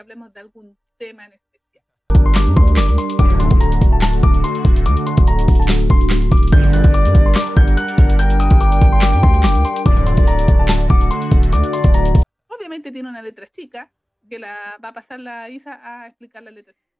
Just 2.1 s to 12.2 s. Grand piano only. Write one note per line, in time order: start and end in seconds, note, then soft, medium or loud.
2.10 2.24 D6 medium
2.26 2.35 C6 medium
2.36 2.54 D6 medium
2.56 2.75 C6 medium
2.77 2.96 D6 medium
2.98 3.17 C6 medium
3.19 3.38 D6 loud
3.40 3.58 C6 medium
3.60 3.91 A#5 medium
3.92 4.01 A5 medium
4.02 4.21 A5 loud
4.23 4.42 D6 loud
4.44 4.83 C6 medium
4.86 5.05 D6 medium
5.07 5.25 C6 medium
5.28 5.58 A#5 medium
5.60 5.68 A5 medium
5.90 6.29 C6 medium
6.32 6.50 D6 medium
6.52 6.71 G6 loud
6.73 6.92 F#6 medium
6.94 7.24 D6 loud
7.26 7.35 C6 medium
7.36 7.54 D6 medium
7.57 7.75 G6 medium
7.77 8.17 F#6 medium
8.19 8.38 G6 medium
8.40 8.59 D#6 medium
8.61 8.91 D6 medium
8.93 9.01 C6 medium
9.03 9.21 D6 medium
9.23 9.42 C6 medium
9.44 9.63 D6 medium
9.65 9.84 C6 medium
9.86 10.05 D6 loud
10.07 10.25 C6 medium
10.27 10.57 A#5 medium
10.59 10.67 A5 medium
10.69 10.88 A5 loud
10.90 11.09 D6 loud
11.11 11.50 C6 medium
11.53 11.71 D6 medium
11.73 11.92 C6 medium
11.94 12.23 A#5 medium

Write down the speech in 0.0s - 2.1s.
hablemos de algún tema en especial.